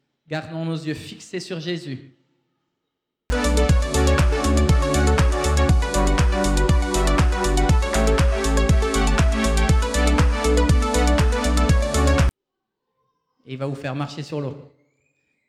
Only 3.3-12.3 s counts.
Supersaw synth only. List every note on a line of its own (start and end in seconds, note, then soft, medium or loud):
3.32 3.44 B3 medium
3.32 3.44 A4 medium
3.32 3.44 D5 medium
3.57 3.65 B3 medium
3.57 3.65 A4 medium
3.57 3.65 D5 medium
3.94 4.07 C#4 medium
3.94 4.07 F#4 medium
3.94 4.07 D5 medium
4.32 4.40 C#4 medium
4.32 4.40 F#4 medium
4.32 4.40 D5 medium
4.69 4.77 C#4 medium
4.69 4.77 F#4 medium
4.69 4.77 D5 medium
4.94 5.02 C#4 loud
4.94 5.02 F#4 medium
4.94 5.02 F#5 loud
5.32 5.44 C#4 medium
5.32 5.44 F#4 medium
5.32 5.44 D5 medium
5.57 5.64 C#4 medium
5.57 5.64 F#4 medium
5.57 5.64 D5 medium
5.94 6.07 G3 medium
5.94 6.07 F#4 medium
5.94 6.07 B4 medium
6.32 6.39 G3 medium
6.32 6.39 F#4 medium
6.32 6.39 B4 medium
6.69 6.77 G3 medium
6.69 6.77 F#4 medium
6.69 6.77 B4 medium
6.94 7.02 G3 loud
6.94 7.02 F#4 medium
6.94 7.02 E5 loud
7.32 7.44 G3 medium
7.32 7.44 F#4 medium
7.32 7.44 B4 medium
7.57 7.64 G3 medium
7.57 7.64 F#4 medium
7.57 7.64 B4 medium
7.94 8.07 A3 medium
7.94 8.07 G4 medium
7.94 8.07 C#5 medium
8.32 8.39 A3 medium
8.32 8.39 G4 medium
8.32 8.39 C#5 loud
8.69 8.77 A3 medium
8.69 8.77 G4 medium
8.69 8.77 C#5 medium
8.94 9.02 A3 loud
8.94 9.02 G4 medium
8.94 9.02 F#5 loud
9.32 9.44 A3 medium
9.32 9.44 G4 medium
9.32 9.44 C#5 loud
9.57 9.64 A3 medium
9.57 9.64 G4 medium
9.57 9.65 C#5 medium
9.94 10.07 B3 medium
9.94 10.07 A4 medium
9.94 10.07 D5 medium
10.32 10.39 B3 medium
10.32 10.40 A4 medium
10.32 10.39 D5 medium
10.69 10.77 B3 medium
10.69 10.77 A4 medium
10.69 10.77 D5 medium
10.94 11.02 B3 loud
10.94 11.02 A4 medium
10.94 11.02 F#5 loud
11.32 11.44 B3 medium
11.32 11.44 A4 medium
11.32 11.44 D5 loud
11.57 11.65 B3 medium
11.57 11.65 A4 medium
11.57 11.65 D5 medium
11.94 12.07 C#4 medium
11.94 12.07 F#4 medium
11.94 12.07 D5 medium